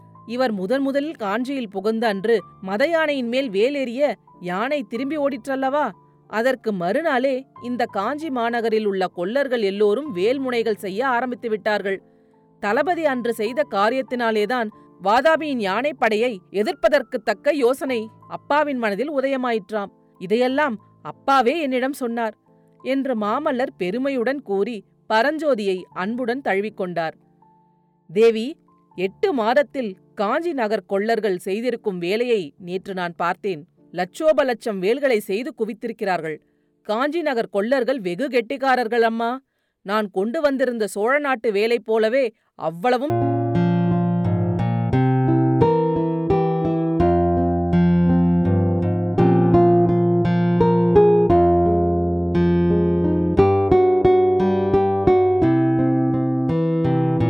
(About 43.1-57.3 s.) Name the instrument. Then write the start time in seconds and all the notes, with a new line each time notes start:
nylon-string guitar
Already playing: A#2 F4
43.21 C#4
43.55 F3
43.91 F4
44.25 G#2
44.59 A#2
44.93 C3
45.28 E4
45.61 E3 A#4
45.96 E4
46.30 E3 G4
46.65 E4
47.00 F2 F4
47.37 C4
47.73 F3
48.09 C4
48.45 G2
48.82 G#2
49.18 A#2 F3 C4 C#4 G4
49.54 F4
49.89 F4
50.25 F3
50.61 A#4
50.96 G#4
51.30 F2 F4
51.66 G#3
52.35 F3
52.70 G#3
53.04 D#4
53.37 G2 G4
53.72 F#4
54.05 F#4
54.40 G3
54.74 G4
55.07 F#4
55.42 C3 E4
55.79 C4
56.14 C4
56.49 E3
56.85 C3
57.20 A#2